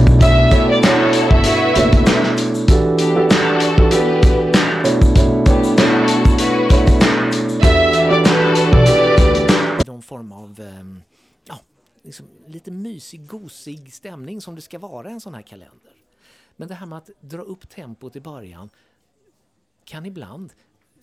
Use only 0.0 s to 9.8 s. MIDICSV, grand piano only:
0, 0, Header, 1, 2, 480
1, 0, Start_track
1, 0, Key_signature, 1, "minor"
1, 0, Tempo, 618557
1, 163, Time_signature, 4, 2, 24, 8
1, 7629, End_track
2, 0, Start_track
2, 0, Title_t, "Grand piano"
2, 0, Program_c, 0, 0
2, 0, Note_on_c, 0, 47, 93
2, 0, Note_on_c, 0, 57, 82
2, 0, Note_on_c, 0, 62, 94
2, 0, Note_on_c, 0, 64, 84
2, 0, Note_on_c, 0, 73, 103
2, 141, Note_off_c, 0, 47, 0
2, 143, Note_off_c, 0, 57, 0
2, 143, Note_off_c, 0, 62, 0
2, 145, Note_off_c, 0, 64, 0
2, 145, Note_off_c, 0, 73, 0
2, 163, Note_on_c, 0, 47, 97
2, 165, Note_on_c, 0, 57, 85
2, 168, Note_on_c, 0, 62, 83
2, 170, Note_on_c, 0, 64, 78
2, 172, Note_on_c, 0, 73, 96
2, 383, Note_off_c, 0, 47, 0
2, 384, Note_off_c, 0, 57, 0
2, 386, Note_off_c, 0, 62, 0
2, 388, Note_off_c, 0, 64, 0
2, 390, Note_off_c, 0, 73, 0
2, 394, Note_on_c, 0, 47, 91
2, 396, Note_on_c, 0, 57, 95
2, 397, Note_on_c, 0, 62, 81
2, 399, Note_on_c, 0, 64, 89
2, 403, Note_on_c, 0, 73, 110
2, 621, Note_off_c, 0, 47, 0
2, 622, Note_off_c, 0, 57, 0
2, 623, Note_off_c, 0, 62, 0
2, 624, Note_off_c, 0, 64, 0
2, 626, Note_off_c, 0, 73, 0
2, 652, Note_on_c, 0, 47, 91
2, 653, Note_on_c, 0, 57, 81
2, 656, Note_on_c, 0, 62, 91
2, 657, Note_on_c, 0, 64, 95
2, 659, Note_on_c, 0, 73, 105
2, 1315, Note_off_c, 0, 47, 0
2, 1316, Note_off_c, 0, 57, 0
2, 1317, Note_off_c, 0, 62, 0
2, 1318, Note_off_c, 0, 64, 0
2, 1319, Note_off_c, 0, 73, 0
2, 1368, Note_on_c, 0, 47, 89
2, 1370, Note_on_c, 0, 57, 94
2, 1371, Note_on_c, 0, 62, 86
2, 1374, Note_on_c, 0, 64, 80
2, 1375, Note_on_c, 0, 73, 110
2, 2033, Note_off_c, 0, 47, 0
2, 2034, Note_off_c, 0, 57, 0
2, 2035, Note_off_c, 0, 62, 0
2, 2036, Note_off_c, 0, 64, 0
2, 2037, Note_off_c, 0, 73, 0
2, 2086, Note_on_c, 0, 52, 90
2, 2087, Note_on_c, 0, 62, 92
2, 2090, Note_on_c, 0, 66, 86
2, 2092, Note_on_c, 0, 67, 87
2, 2093, Note_on_c, 0, 69, 104
2, 2424, Note_off_c, 0, 52, 0
2, 2425, Note_off_c, 0, 62, 0
2, 2426, Note_off_c, 0, 66, 0
2, 2428, Note_off_c, 0, 67, 0
2, 2428, Note_off_c, 0, 69, 0
2, 2448, Note_on_c, 0, 52, 96
2, 2451, Note_on_c, 0, 62, 94
2, 2453, Note_on_c, 0, 66, 92
2, 2454, Note_on_c, 0, 67, 87
2, 2456, Note_on_c, 0, 69, 108
2, 2889, Note_off_c, 0, 52, 0
2, 2891, Note_off_c, 0, 62, 0
2, 2892, Note_off_c, 0, 66, 0
2, 2892, Note_off_c, 0, 67, 0
2, 2893, Note_off_c, 0, 69, 0
2, 2926, Note_on_c, 0, 52, 95
2, 2927, Note_on_c, 0, 62, 90
2, 2930, Note_on_c, 0, 66, 82
2, 2931, Note_on_c, 0, 67, 84
2, 2934, Note_on_c, 0, 69, 114
2, 3026, Note_off_c, 0, 52, 0
2, 3029, Note_off_c, 0, 62, 0
2, 3030, Note_off_c, 0, 66, 0
2, 3032, Note_off_c, 0, 67, 0
2, 3035, Note_off_c, 0, 69, 0
2, 3038, Note_on_c, 0, 52, 94
2, 3040, Note_on_c, 0, 62, 88
2, 3042, Note_on_c, 0, 66, 90
2, 3044, Note_on_c, 0, 67, 97
2, 3047, Note_on_c, 0, 69, 101
2, 3708, Note_off_c, 0, 52, 0
2, 3710, Note_off_c, 0, 62, 0
2, 3710, Note_off_c, 0, 66, 0
2, 3711, Note_off_c, 0, 67, 0
2, 3713, Note_off_c, 0, 69, 0
2, 3751, Note_on_c, 0, 47, 94
2, 3753, Note_on_c, 0, 57, 83
2, 3756, Note_on_c, 0, 62, 90
2, 3757, Note_on_c, 0, 64, 85
2, 3759, Note_on_c, 0, 73, 103
2, 3980, Note_off_c, 0, 47, 0
2, 3981, Note_off_c, 0, 57, 0
2, 3982, Note_off_c, 0, 62, 0
2, 3982, Note_off_c, 0, 64, 0
2, 3984, Note_off_c, 0, 73, 0
2, 4002, Note_on_c, 0, 47, 91
2, 4005, Note_on_c, 0, 57, 85
2, 4007, Note_on_c, 0, 62, 86
2, 4009, Note_on_c, 0, 64, 79
2, 4010, Note_on_c, 0, 73, 98
2, 4222, Note_off_c, 0, 47, 0
2, 4224, Note_off_c, 0, 57, 0
2, 4227, Note_off_c, 0, 62, 0
2, 4227, Note_off_c, 0, 64, 0
2, 4229, Note_off_c, 0, 73, 0
2, 4233, Note_on_c, 0, 47, 91
2, 4236, Note_on_c, 0, 57, 92
2, 4238, Note_on_c, 0, 62, 82
2, 4239, Note_on_c, 0, 64, 88
2, 4242, Note_on_c, 0, 73, 107
2, 4461, Note_off_c, 0, 47, 0
2, 4462, Note_off_c, 0, 57, 0
2, 4463, Note_off_c, 0, 62, 0
2, 4464, Note_off_c, 0, 64, 0
2, 4465, Note_off_c, 0, 73, 0
2, 4489, Note_on_c, 0, 47, 91
2, 4491, Note_on_c, 0, 57, 83
2, 4494, Note_on_c, 0, 62, 94
2, 4495, Note_on_c, 0, 64, 90
2, 4496, Note_on_c, 0, 73, 104
2, 5154, Note_off_c, 0, 47, 0
2, 5155, Note_off_c, 0, 57, 0
2, 5156, Note_off_c, 0, 62, 0
2, 5157, Note_off_c, 0, 64, 0
2, 5158, Note_off_c, 0, 73, 0
2, 5204, Note_on_c, 0, 47, 86
2, 5207, Note_on_c, 0, 57, 93
2, 5208, Note_on_c, 0, 62, 84
2, 5211, Note_on_c, 0, 64, 83
2, 5213, Note_on_c, 0, 73, 107
2, 5872, Note_off_c, 0, 47, 0
2, 5873, Note_off_c, 0, 57, 0
2, 5873, Note_off_c, 0, 62, 0
2, 5875, Note_off_c, 0, 64, 0
2, 5876, Note_off_c, 0, 73, 0
2, 5926, Note_on_c, 0, 52, 89
2, 5928, Note_on_c, 0, 62, 90
2, 5930, Note_on_c, 0, 66, 89
2, 5932, Note_on_c, 0, 67, 87
2, 5933, Note_on_c, 0, 69, 109
2, 6264, Note_off_c, 0, 52, 0
2, 6265, Note_off_c, 0, 62, 0
2, 6266, Note_off_c, 0, 66, 0
2, 6267, Note_off_c, 0, 67, 0
2, 6268, Note_off_c, 0, 69, 0
2, 6286, Note_on_c, 0, 52, 100
2, 6288, Note_on_c, 0, 62, 94
2, 6290, Note_on_c, 0, 66, 92
2, 6292, Note_on_c, 0, 67, 86
2, 6295, Note_on_c, 0, 69, 108
2, 6728, Note_off_c, 0, 52, 0
2, 6729, Note_off_c, 0, 62, 0
2, 6730, Note_off_c, 0, 66, 0
2, 6731, Note_off_c, 0, 67, 0
2, 6733, Note_off_c, 0, 69, 0
2, 6763, Note_on_c, 0, 52, 94
2, 6765, Note_on_c, 0, 62, 89
2, 6767, Note_on_c, 0, 66, 84
2, 6770, Note_on_c, 0, 67, 87
2, 6771, Note_on_c, 0, 69, 111
2, 6863, Note_off_c, 0, 52, 0
2, 6867, Note_off_c, 0, 62, 0
2, 6869, Note_off_c, 0, 66, 0
2, 6870, Note_off_c, 0, 67, 0
2, 6872, Note_off_c, 0, 69, 0
2, 6875, Note_on_c, 0, 52, 98
2, 6878, Note_on_c, 0, 62, 85
2, 6880, Note_on_c, 0, 66, 85
2, 6881, Note_on_c, 0, 67, 95
2, 6884, Note_on_c, 0, 69, 99
2, 7547, Note_off_c, 0, 52, 0
2, 7549, Note_off_c, 0, 62, 0
2, 7550, Note_off_c, 0, 66, 0
2, 7550, Note_off_c, 0, 67, 0
2, 7551, Note_off_c, 0, 69, 0
2, 7591, Note_on_c, 0, 47, 91
2, 7593, Note_on_c, 0, 57, 85
2, 7594, Note_on_c, 0, 62, 90
2, 7596, Note_on_c, 0, 64, 87
2, 7599, Note_on_c, 0, 73, 100
2, 7629, Note_off_c, 0, 47, 0
2, 7629, Note_off_c, 0, 57, 0
2, 7629, Note_off_c, 0, 62, 0
2, 7629, Note_off_c, 0, 64, 0
2, 7629, Note_off_c, 0, 73, 0
2, 7629, End_track
0, 0, End_of_file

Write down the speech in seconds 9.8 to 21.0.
någon form av eh, ja, liksom lite mysig, gosig stämning som det ska vara i en sån här kalender. Men det här med att dra upp tempot i början kan ibland